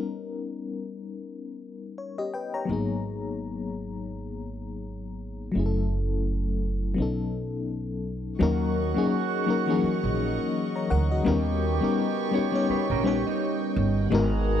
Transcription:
0.00 2.28 G3 medium
0.00 2.28 B3 soft
0.00 2.30 C#4 medium
0.00 2.30 D#4 soft
0.00 1.96 A#4 medium
1.98 2.17 C#5 medium
2.18 2.33 G4 soft
2.18 2.33 D#5 medium
2.34 2.53 B4 medium
2.34 2.52 G5 medium
2.54 2.88 C#5 soft
2.54 2.87 A#5 medium
2.65 5.49 F#3 medium
2.65 5.49 A#3 medium
2.65 5.50 B3 medium
2.69 5.51 G#1 medium
2.69 5.51 D#4 medium
2.69 5.52 G#4 medium
5.52 6.94 F#1 medium
5.52 6.93 F#3 medium
5.52 6.94 A3 medium
5.56 6.95 C#4 medium
5.56 6.96 E4 medium
5.56 5.64 G#4 medium
5.66 7.00 A4 medium
6.94 8.36 B1 medium
6.94 8.36 F#3 medium
6.94 8.37 B3 medium
6.94 8.38 C#4 medium
7.00 8.39 D#4 medium
7.00 8.40 A4 medium
8.39 8.92 D#2 loud
8.39 10.86 D#3 medium
8.39 8.90 F#3 loud
8.39 8.91 A#3 medium
8.39 10.86 C#4 medium
8.39 8.91 C#4 medium
8.39 8.91 D#4 medium
8.39 10.86 F#4 medium
8.39 11.22 A#4 medium
8.39 8.92 A#4 loud
8.39 14.07 D#5 medium
8.39 11.22 F#5 medium
8.39 11.22 C#6 medium
8.95 9.42 F#3 medium
8.95 9.43 A#3 medium
8.95 9.43 C#4 medium
8.95 9.44 D#4 medium
8.95 9.44 G#4 loud
8.95 muted upright bass stroke soft
9.46 9.65 F#3 medium
9.46 9.66 A#3 medium
9.46 9.66 C#4 medium
9.46 9.67 D#4 medium
9.46 9.67 A#4 medium
9.66 9.73 E3 medium
9.66 10.96 A#3 medium
9.66 10.97 C#4 medium
9.66 10.97 D#4 medium
9.66 10.56 G#4 medium
9.73 10.99 F#3 medium
9.83 muted upright bass stroke soft
10.04 10.36 A#1 medium
10.76 10.90 C#5 medium
10.76 10.90 A#5 medium
10.90 11.23 D2 medium
10.90 11.10 A#4 medium
10.90 11.09 F#5 medium
11.11 11.45 F#4 medium
11.11 11.45 D#5 medium
11.24 11.78 D#2 loud
11.24 13.71 C#3 medium
11.24 11.76 G3 medium
11.24 14.08 B3 medium
11.24 11.76 B3 medium
11.24 13.71 B3 medium
11.24 11.76 C#4 medium
11.24 11.77 D#4 medium
11.24 13.71 G4 medium
11.24 11.77 A#4 medium
11.24 14.08 G5 medium
11.24 14.08 C#6 medium
11.81 12.28 G3 medium
11.81 12.28 B3 medium
11.81 12.29 C#4 medium
11.81 12.30 D#4 medium
11.81 12.30 A#4 medium
11.81 muted upright bass stroke soft
12.31 12.51 G3 medium
12.31 12.51 B3 medium
12.31 12.52 C#4 medium
12.31 12.52 D#4 medium
12.31 12.52 G4 medium
12.31 12.68 C#5 medium
12.52 13.00 G3 medium
12.52 13.00 B3 medium
12.52 13.01 C#4 medium
12.52 13.01 D#4 medium
12.52 13.01 C#5 loud
12.70 12.89 D#4 medium
12.70 12.89 B4 medium
12.70 muted upright bass stroke soft
12.90 13.22 A#1 medium
12.90 13.05 C#4 medium
12.90 13.05 A#4 medium
13.03 14.03 G3 medium
13.03 14.03 B3 medium
13.03 13.25 B3 medium
13.03 14.04 C#4 medium
13.03 14.04 D#4 medium
13.03 13.25 G4 medium
13.03 14.05 C#5 medium
13.27 14.09 G3 medium
13.27 14.08 D#4 medium
13.76 14.09 G1 medium
14.11 14.60 G#1 loud
14.11 14.60 D#3 medium
14.11 14.60 G#3 loud
14.11 14.60 B3 medium
14.11 14.60 D#4 medium
14.11 14.60 F#4 medium
14.11 14.60 G#4 medium
14.11 14.60 F#5 medium
14.11 14.60 G#5 medium
14.11 14.60 A#5 medium
14.15 14.60 A#4 loud

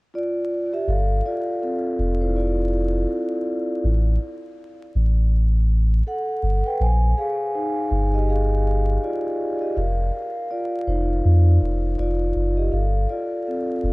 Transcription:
0.14 0.68 F4 medium
0.14 0.74 D5 medium
0.73 0.86 G4 medium
0.73 0.88 E5 loud
0.88 1.21 G1 loud
0.88 1.22 A4 medium
0.88 1.26 F5 loud
1.26 1.59 F4 medium
1.26 1.63 D5 medium
1.62 2.17 C4 medium
1.62 2.22 A4 medium
1.99 3.06 F1 loud
2.21 2.28 E4 medium
2.21 2.28 C5 medium
2.36 3.43 F4 medium
2.36 3.43 D5 medium
3.84 4.18 A1 medium
4.95 6.02 A1 loud
6.07 6.61 A4 medium
6.07 6.67 F#5 medium
6.43 6.62 G1 loud
6.66 6.79 B4 medium
6.66 6.81 G5 loud
6.80 7.14 A#1 medium
6.80 7.15 C5 medium
6.80 7.19 G#5 medium
7.18 7.34 G#4 medium
7.18 7.35 F5 medium
7.55 8.09 D#4 medium
7.55 8.09 C5 medium
7.91 8.98 G1 loud
8.14 8.27 G4 medium
8.14 8.29 D#5 medium
8.29 8.98 G#4 medium
8.29 9.05 F5 medium
9.03 9.57 F4 medium
9.03 9.57 D5 medium
9.61 9.75 G4 medium
9.61 9.77 D#5 medium
9.77 10.10 F1 loud
9.77 10.46 A#4 medium
9.77 10.53 F5 medium
10.51 10.85 F4 medium
10.51 10.88 D5 medium
10.87 11.21 F1 loud
10.87 11.94 D#4 medium
10.87 12.01 C5 medium
11.25 11.58 F2 loud
11.62 11.95 F1 medium
11.98 12.32 F1 medium
11.98 12.53 F4 medium
11.98 12.59 D5 medium
12.36 12.69 F#1 medium
12.57 12.71 G4 medium
12.57 12.73 D#5 medium
12.72 13.06 G1 medium
12.72 13.07 A4 medium
12.72 13.10 F5 medium
13.10 13.27 F4 medium
13.10 13.26 D5 medium
13.47 13.92 C4 medium
13.47 13.92 A4 medium
13.84 13.92 F1 loud

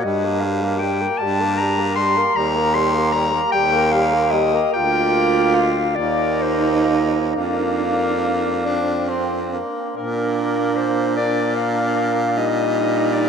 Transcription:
0.03 1.07 G2 medium
0.03 0.26 G3 medium
0.03 0.26 G4 medium
0.03 0.42 D#5 medium
0.24 0.46 A#3 medium
0.24 0.44 A#4 medium
0.40 0.63 G4 medium
0.40 0.80 F5 medium
0.45 0.65 G3 medium
0.62 0.82 A#3 medium
0.62 0.81 A#4 medium
0.79 1.03 G3 medium
0.79 1.03 G4 medium
0.79 1.19 G5 loud
1.01 1.23 A#3 medium
1.01 1.24 A#4 medium
1.18 1.42 G3 medium
1.18 1.59 A5 loud
1.22 2.24 G2 medium
1.22 1.42 G4 medium
1.40 1.60 A#3 medium
1.40 1.60 A#4 medium
1.58 1.80 G3 medium
1.58 1.82 G4 medium
1.58 1.95 A#5 loud
1.78 1.99 A#3 medium
1.78 2.03 A#4 medium
1.96 2.19 G3 medium
1.96 2.38 C6 loud
2.01 2.20 G4 medium
2.17 2.35 A#3 medium
2.17 2.37 A#4 medium
2.36 3.41 D#2 medium
2.36 2.57 G3 medium
2.36 2.59 G4 medium
2.36 2.76 A#5 loud
2.55 2.76 A#3 medium
2.55 2.78 A#4 medium
2.74 2.95 G3 medium
2.74 3.00 G4 medium
2.74 3.12 C6 loud
2.94 3.13 A#3 medium
2.98 3.16 A#4 medium
3.12 3.35 G3 medium
3.12 3.51 A#5 loud
3.16 3.38 G4 medium
3.34 3.55 A#3 medium
3.34 3.57 A#4 medium
3.52 4.61 D#2 medium
3.52 3.74 G3 medium
3.52 3.78 G4 medium
3.52 3.93 G5 loud
3.73 3.93 A#3 medium
3.73 3.95 A#4 medium
3.92 4.15 G3 medium
3.92 4.16 G4 medium
3.92 4.32 F5 loud
4.14 4.34 A#3 medium
4.14 4.36 A#4 medium
4.31 4.54 G3 medium
4.31 4.56 G4 medium
4.31 4.73 D#5 loud
4.53 4.71 A#3 medium
4.53 4.75 A#4 medium
4.72 5.94 D2 medium
4.72 5.80 A#3 medium
4.72 5.82 F4 medium
4.72 5.56 G5 loud
5.55 5.97 F5 loud
5.95 7.34 D#2 medium
5.95 7.33 A#3 medium
5.95 6.43 D5 loud
5.99 7.39 D#4 medium
6.42 7.04 C5 medium
7.36 9.58 F2 medium
7.36 8.64 A#3 medium
7.36 8.68 D4 medium
7.36 9.50 F5 loud
8.66 9.61 C4 medium
8.66 9.11 D4 medium
9.09 9.52 C4 medium
9.53 9.95 A#3 medium
9.95 13.28 A#2 medium
9.95 11.15 A#3 medium
9.95 11.15 D4 medium
9.95 10.78 A#4 medium
10.76 11.16 C5 medium
11.16 12.20 A#3 medium
11.16 12.35 D4 medium
11.16 11.55 D5 loud
11.56 12.39 F5 loud
12.37 13.28 G3 medium
12.37 13.28 D#4 medium
12.37 13.14 D#5 loud
13.12 13.28 D5 loud

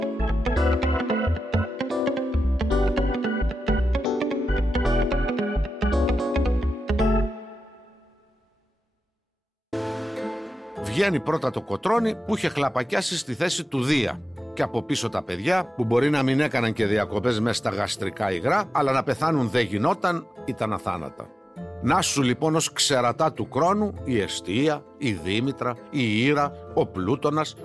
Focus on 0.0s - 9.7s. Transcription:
0.00 0.58 A3 medium
0.00 0.16 C#4 medium
0.00 0.56 E4 medium
0.00 0.57 F#4 medium
0.00 0.58 G#4 medium
0.00 0.57 C#5 loud
0.19 0.27 A1 medium
0.19 0.31 A4 medium
0.19 0.31 E5 medium
0.19 0.31 G#5 medium
0.29 0.42 G#1 loud
0.29 muted clean electric guitar stroke soft
0.46 0.53 A1 medium
0.46 0.54 B3 medium
0.46 0.57 A4 medium
0.46 0.55 E5 medium
0.46 0.58 G#5 medium
0.56 0.75 D2 loud
0.56 1.47 C4 medium
0.56 1.47 E4 medium
0.56 1.47 F#4 medium
0.56 0.74 B4 medium
0.56 1.48 B4 medium
0.56 0.74 C5 medium
0.56 1.48 D5 loud
0.56 0.74 E5 medium
0.56 0.74 F#5 loud
0.73 muted clean electric guitar stroke soft
0.83 0.95 D2 loud
0.83 0.97 C4 medium
0.83 1.01 B4 medium
0.83 1.01 C5 medium
0.83 1.01 E5 medium
0.83 1.01 F#5 medium
1.00 1.08 B3 medium
1.09 1.24 A3 medium
1.09 1.28 B4 medium
1.09 1.28 C5 medium
1.09 1.28 E5 medium
1.09 1.28 F#5 medium
1.27 1.34 E2 loud
1.37 muted clean electric guitar stroke soft
1.53 1.61 F#2 medium
1.53 1.61 A3 medium
1.53 1.65 B4 medium
1.53 1.65 C5 medium
1.53 1.65 E5 medium
1.53 1.65 F#5 medium
1.81 1.88 C4 medium
1.90 2.60 C4 medium
1.90 2.60 E4 medium
1.90 2.60 F#4 medium
1.90 2.61 B4 medium
1.90 2.61 D5 loud
1.90 muted clean electric guitar stroke soft
2.07 2.15 C#4 medium
2.17 2.31 C4 medium
2.34 2.41 D2 medium
2.34 muted clean electric guitar stroke soft
2.44 2.56 C2 loud
2.61 2.68 D2 medium
2.61 2.69 A3 medium
2.70 2.90 G1 loud
2.70 3.61 B3 medium
2.70 3.62 D4 medium
2.70 3.62 F#4 medium
2.70 2.88 G4 medium
2.70 3.62 G4 medium
2.70 2.88 B4 medium
2.70 3.62 D5 loud
2.70 2.89 F#5 medium
2.88 muted clean electric guitar stroke soft
2.97 3.10 G1 loud
2.97 3.11 C#4 medium
2.97 3.15 G4 medium
2.97 3.15 B4 medium
2.97 3.15 F#5 medium
3.15 3.22 B3 medium
3.24 3.38 A3 medium
3.24 3.42 G4 medium
3.24 3.42 B4 medium
3.24 3.42 F#5 medium
3.41 3.48 A1 medium
3.51 muted clean electric guitar stroke soft
3.68 3.75 G1 medium
3.68 3.76 A3 medium
3.68 3.79 G4 medium
3.68 3.79 B4 medium
3.68 3.79 F#5 medium
3.78 3.97 B1 loud
3.95 4.03 C#4 medium
4.04 4.75 B3 medium
4.04 4.75 D4 medium
4.04 4.75 F#4 medium
4.04 4.75 G4 medium
4.04 4.75 A4 medium
4.04 muted clean electric guitar stroke soft
4.22 4.29 D4 medium
4.31 4.45 C#4 medium
4.48 4.55 G1 loud
4.48 4.59 G4 medium
4.48 4.60 B4 medium
4.48 4.60 F#5 medium
4.58 4.70 A1 medium
4.58 muted clean electric guitar stroke soft
4.75 4.82 B1 medium
4.75 4.83 B3 medium
4.75 4.86 G4 medium
4.75 4.86 B4 medium
4.75 4.84 F#5 medium
4.85 5.04 E1 loud
4.85 5.76 B3 medium
4.85 5.76 E4 medium
4.85 5.76 F#4 medium
4.85 5.03 G#4 medium
4.85 5.76 G#4 medium
4.85 5.03 D5 medium
4.85 5.76 D5 medium
4.85 5.03 F#5 loud
5.02 muted clean electric guitar stroke soft
5.11 5.24 E1 loud
5.11 5.25 C#4 medium
5.11 5.29 G#4 medium
5.11 5.30 D5 medium
5.11 5.30 F#5 medium
5.29 5.37 B3 medium
5.38 5.52 G#3 medium
5.38 5.56 G#4 medium
5.38 5.56 D5 medium
5.38 5.57 F#5 medium
5.56 5.63 G#1 loud
5.65 muted clean electric guitar stroke soft
5.82 5.89 B1 medium
5.82 5.90 G#3 medium
5.82 5.93 G#4 medium
5.82 5.93 D5 medium
5.82 5.94 F#5 medium
5.92 6.05 C#2 loud
5.92 6.15 B3 medium
5.92 6.16 D4 medium
5.92 6.16 F4 medium
5.92 6.16 G#4 medium
5.92 6.16 C#5 loud
6.09 6.16 B1 loud
6.09 6.17 B3 medium
6.19 6.89 B3 medium
6.19 6.89 D4 medium
6.19 6.89 F4 medium
6.19 6.89 G#4 medium
6.19 6.89 C#5 loud
6.19 muted clean electric guitar stroke soft
6.36 6.43 C#2 medium
6.36 6.44 C#4 medium
6.46 6.58 B1 loud
6.46 6.59 B3 medium
6.63 6.70 C#2 medium
6.63 muted clean electric guitar stroke soft
6.89 6.97 C#2 medium
6.89 6.97 G#3 medium
6.99 7.24 F#1 loud
6.99 7.15 A3 medium
6.99 7.24 A3 medium
6.99 7.24 F#4 medium
6.99 7.20 G#4 medium
6.99 7.24 G#4 medium
6.99 7.20 A4 medium
6.99 7.21 E5 medium
6.99 7.24 E5 medium

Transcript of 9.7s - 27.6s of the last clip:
Βγαίνει πρώτα το κοτρόνι που είχε χλαπακιάσει στη θέση του Δία. Και από πίσω τα παιδιά που μπορεί να μην έκαναν και διακοπές μέσα στα γαστρικά υγρά, αλλά να πεθάνουν δεν γινόταν, ήταν αθάνατα. Να σου λοιπόν ως ξερατά του χρόνου η Εστία, η Δήμητρα, η Ήρα, ο Πλούτονας